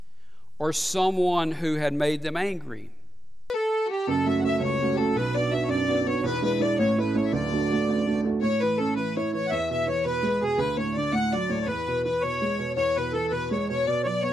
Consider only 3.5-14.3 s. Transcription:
3.54 fiddle A4, accordion A4
3.71 fiddle A4
3.86 fiddle F#4
3.90 fiddle G4, accordion G4
4.07 upright piano F#1 F#2, fiddle A4, accordion A4
4.26 upright piano A3 C#4 F#4, fiddle E5, accordion E5
4.39 upright piano A3 C#4 F#4, accordion F#5
4.45 fiddle E5, accordion E5
4.60 upright piano C#2, fiddle C#5, accordion C#5
4.81 upright piano A3 C#4 F#4
4.95 upright piano A3, accordion G4, fiddle A4
4.99 upright piano C#4 F#4, accordion A4
5.16 upright piano B1 B2, fiddle B4, accordion B4
5.34 upright piano B3 D4 F#4, fiddle D5, accordion D5
5.51 upright piano B3 D4 F#4, fiddle E5, accordion E5
5.63 accordion C#5
5.68 upright piano F#2, accordion D5, fiddle D5
5.88 upright piano B3 D4 F#4
6.03 upright piano B3 D4 F#4, accordion D5
6.07 fiddle C#5, accordion C#5
6.23 upright piano E1 E2, fiddle B4, accordion B4
6.42 upright piano G#3 D4 E4, fiddle B4, accordion B4
6.60 upright piano G#3 D4 E4, fiddle D5, accordion D5
6.78 upright piano A1 A2, fiddle C#5, accordion C#5
6.98 upright piano A3 C#4 E4, fiddle B4, accordion B4
7.15 upright piano A3 C#4 E4, accordion C#5, fiddle C#5
7.25 accordion E5
7.32 upright piano D1 D2, fiddle D5, accordion D5
7.52 upright piano A3 D4 F#4
7.70 upright piano A3 D4 F#4
7.88 upright piano A1
8.06 upright piano A3 D4 F#4
8.25 upright piano A3 D4 F#4
8.41 upright piano A2, fiddle C#5, accordion C#5
8.60 upright piano E3, fiddle B4, accordion B4
8.77 upright piano C#4, accordion A4, fiddle A4
8.95 upright piano E3, accordion B4, fiddle B4
9.16 upright piano E4, accordion C#5, fiddle C#5
9.33 upright piano E3, accordion C#5, fiddle C#5
9.47 accordion E5 F#5
9.52 upright piano E2, fiddle E5
9.70 upright piano B2, accordion E5, fiddle E5
9.87 upright piano E3, accordion C#5, fiddle C#5
10.04 upright piano B2, fiddle B4, accordion B4
10.23 upright piano G#3
10.42 upright piano B2, accordion G#4, fiddle G#4
10.58 upright piano D2, accordion B4, fiddle B4
10.77 upright piano A2, fiddle C#5, accordion C#5
10.95 upright piano D3, fiddle D5, accordion D5
11.13 upright piano A2, fiddle F#5, accordion F#5
11.32 upright piano F#3, accordion D5, fiddle D5
11.49 upright piano A2, accordion C#5
11.61 accordion C#5
11.67 upright piano E2, fiddle B4, accordion B4
11.87 upright piano B2
12.04 upright piano E3, accordion B4, fiddle B4
12.21 upright piano B2, accordion C#5, fiddle C#5
12.42 upright piano G#3
12.59 upright piano B2
12.77 upright piano E2, fiddle C#5, accordion C#5
12.96 upright piano B2, accordion B4, fiddle B4
13.12 upright piano E3, accordion A4, fiddle A4
13.28 upright piano B2, accordion A4 B4
13.33 fiddle B4
13.51 upright piano G#3, accordion C#5, fiddle C#5
13.69 upright piano B2, accordion C#5, fiddle C#5
13.87 upright piano B2, accordion D5, fiddle D5
14.03 upright piano F#3, accordion C#5 D5, fiddle D5
14.21 upright piano B3, fiddle C#5, accordion C#5

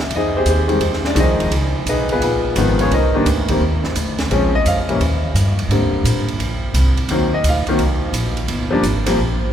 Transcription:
Already playing: upright bass C#2
0.10 upright bass F2, ride
0.16 grand piano D#4 G#4 C5 D#5
0.37 grand piano C4 G4 G#4 C5
0.45 upright bass D#2, hi-hat pedal, ride
0.50 grand piano C4 G4 G#4 C5
0.67 grand piano D#3 G3 G#3 C4, ride
0.80 upright bass F2, ride
0.93 snare
1.04 grand piano D4 D5, muted upright bass stroke, snare
1.15 upright bass C2, grand piano D#3 F3 G#3 D#4, hi-hat pedal, ride
1.20 grand piano D#4 G#4 C5 D#5
1.28 upright bass G#1
1.39 upright bass F1, ride
1.51 upright bass C#2, ride
1.86 upright bass B1, grand piano D#4 G#4 B4 D#5, hi-hat pedal, ride
2.09 grand piano B3 F4 G#4 B4, ride
2.21 upright bass A#1, grand piano B3 F4 G#4 B4, ride
2.56 upright bass G#1, grand piano D#3 F3 G#3 B3, hi-hat pedal, ride
2.79 grand piano C#4 F4 G#4 C#5, ride
2.91 upright bass C2, grand piano A#4 C5 D#5, ride
2.95 grand piano D#4
3.15 grand piano D#3 G3 A#3 D4
3.25 upright bass D2, hi-hat pedal, ride
3.48 grand piano D#3 G3 A#3 C4, kick, ride
3.60 upright bass D#2
3.84 snare
3.95 upright bass D2, hi-hat pedal, ride
4.18 snare, ride
4.31 upright bass A#1, grand piano F3 G#3 C4 C#4, ride
4.55 grand piano D#5
4.66 upright bass F2, grand piano F5, hi-hat pedal, ride
4.77 upright bass C#2
4.89 upright bass A#1, grand piano E3 G3 A#3 C#4, ride
5.00 upright bass D#2, ride
5.34 upright bass G2, hi-hat pedal, ride
5.59 ride
5.69 upright bass G#2, grand piano D3 G3 A#3 C4, ride
5.92 muted upright bass stroke
6.04 upright bass A#2, hi-hat pedal, ride
6.28 ride
6.39 upright bass A#1, ride
6.74 upright bass C2, hi-hat pedal, ride
6.97 ride
7.09 upright bass D#2, grand piano D#3 F#3 A#3 C4, ride
7.34 grand piano D#5
7.44 upright bass D2, hi-hat pedal, ride
7.49 grand piano F5
7.67 grand piano D#3 F#3 A#3 C4, muted upright bass stroke, ride
7.78 upright bass C2, ride
8.13 upright bass A#1, hi-hat pedal, ride
8.37 ride
8.48 upright bass G1, ride
8.71 grand piano F3 G3 A#3 D4
8.83 upright bass G#1, hi-hat pedal, ride
9.06 grand piano F3 G3 A#3 C4, snare, ride
9.18 upright bass A#1

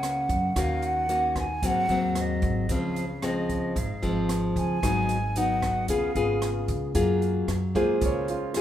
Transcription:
Already playing: upright bass C#2, nylon-string guitar C#3 A#3 C#4, flute F#5
0.03 cross-stick, closed hi-hat
0.29 upright bass F#2, kick, closed hi-hat
0.56 upright bass D#2, nylon-string guitar D#3 A#3 C#4 F#4, flute F5, kick, cross-stick, closed hi-hat
0.82 closed hi-hat
0.87 flute F#5
1.09 nylon-string guitar A#3 C#4 F#4, closed hi-hat
1.36 flute G#5, kick, cross-stick, closed hi-hat
1.63 upright bass G#1, nylon-string guitar G#2 F#3 A#3 C4, flute F#5, kick, closed hi-hat
1.89 upright bass D#2, nylon-string guitar F#3 A#3 C4, closed hi-hat
2.15 flute D#5, cross-stick, closed hi-hat
2.42 upright bass G#1, kick, closed hi-hat
2.69 upright bass C#2, nylon-string guitar C#3 F3 G#3 C4, flute F5, kick, closed hi-hat
2.96 closed hi-hat
3.22 nylon-string guitar F3 G#3 C4, flute D#5, cross-stick, closed hi-hat
3.49 kick, closed hi-hat
3.76 upright bass G#1, nylon-string guitar G#2, flute F5, kick, closed hi-hat
4.03 upright bass G#1, nylon-string guitar F3 G#3 C4, closed hi-hat
4.29 cross-stick, closed hi-hat
4.56 upright bass C#2, flute G#5, kick, closed hi-hat
4.83 upright bass G#1, nylon-string guitar G#2 F#3 B3 D#4, kick, cross-stick, closed hi-hat
5.09 closed hi-hat
5.36 nylon-string guitar F#3 B3 D#4, flute F#5, closed hi-hat
5.62 kick, cross-stick, closed hi-hat
5.88 upright bass C#2, nylon-string guitar C#3 B3 F4 G#4, flute F5, kick, closed hi-hat
6.15 upright bass G#1, nylon-string guitar B3 F4 G#4, closed hi-hat
6.42 cross-stick, closed hi-hat
6.68 upright bass C#2, kick, closed hi-hat
6.95 upright bass F#2, nylon-string guitar F#3 A#3 F4 G#4, kick, closed hi-hat
7.22 closed hi-hat
7.48 upright bass F#2, cross-stick, closed hi-hat
7.75 grand piano G#3 A#3 F4 C5, nylon-string guitar A#3 F4 G#4, kick, closed hi-hat
8.01 upright bass C#2, nylon-string guitar C#3, grand piano C#5, kick, closed hi-hat
8.28 grand piano F4, closed hi-hat
8.54 nylon-string guitar A#3 F4 G#4, cross-stick, closed hi-hat

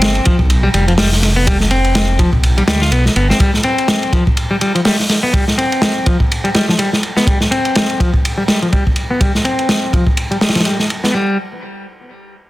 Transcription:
Already playing: detuned saw bass G1, clean electric guitar C4
0.02 snare, ride
0.15 ride
0.25 clean electric guitar F3, kick, ride
0.39 detuned saw bass B1, kick
0.50 ride
0.63 clean electric guitar G3
0.74 detuned saw bass F1, clean electric guitar G3, ride
0.88 clean electric guitar F3, ride
0.98 clean electric guitar G3, snare, open hi-hat
1.12 snare
1.22 snare, ride
1.36 clean electric guitar B3
1.47 clean electric guitar G3, kick, ride
1.60 snare
1.71 clean electric guitar C4, ride
1.84 ride
1.95 snare, ride
2.19 clean electric guitar F3, kick, ride
2.33 detuned saw bass B1, kick
2.43 ride
2.58 clean electric guitar G3, ride
2.68 detuned saw bass D2, clean electric guitar G3, snare, ride
2.82 clean electric guitar F4, snare
2.92 detuned saw bass B1, clean electric guitar B3, ride
3.06 snare
3.16 detuned saw bass G1, clean electric guitar B3, ride
3.30 clean electric guitar C4, snare
3.40 clean electric guitar G3, kick, ride
3.54 snare
3.63 clean electric guitar C4, ride
3.78 ride
3.88 snare, ride
4.03 ride
4.13 clean electric guitar F3, kick, ride
4.27 kick
4.37 ride
4.51 clean electric guitar G3
4.61 clean electric guitar G3, ride
4.75 clean electric guitar F3, ride
4.85 clean electric guitar G3, snare, open hi-hat
4.99 snare
5.09 snare, ride
5.23 clean electric guitar B3
5.33 clean electric guitar G3, kick, ride
5.48 snare
5.58 clean electric guitar C4, ride
5.72 ride
5.82 snare, ride
6.06 clean electric guitar F3, kick, ride
6.20 kick
6.32 ride
6.44 clean electric guitar G3, ride
6.54 clean electric guitar G3, snare, ride
6.68 clean electric guitar F3, snare
6.79 clean electric guitar G3, ride
6.93 snare
7.03 ride
7.17 clean electric guitar B3, snare
7.27 clean electric guitar G3, kick, ride
7.41 snare
7.51 clean electric guitar C4, ride
7.65 ride
7.75 snare, ride
7.90 ride
8.00 clean electric guitar F3, kick, ride
8.14 kick
8.25 ride
8.38 clean electric guitar G3
8.48 clean electric guitar G3, snare, ride
8.62 clean electric guitar F3, ride
8.72 clean electric guitar G3, kick, ride
8.87 kick
8.96 ride
9.10 clean electric guitar B3
9.21 clean electric guitar G3, kick, ride
9.35 snare
9.45 clean electric guitar C4, ride
9.59 ride
9.69 snare, ride
9.93 clean electric guitar F3, kick, ride
10.07 kick
10.17 ride
10.31 clean electric guitar G3, ride
10.41 clean electric guitar G3, snare, ride
10.49 snare, ride
10.55 clean electric guitar F3, snare, ride
10.60 snare, ride
10.65 clean electric guitar G3, ride
10.79 snare
10.90 ride
11.04 clean electric guitar B3, snare
11.14 clean electric guitar G3

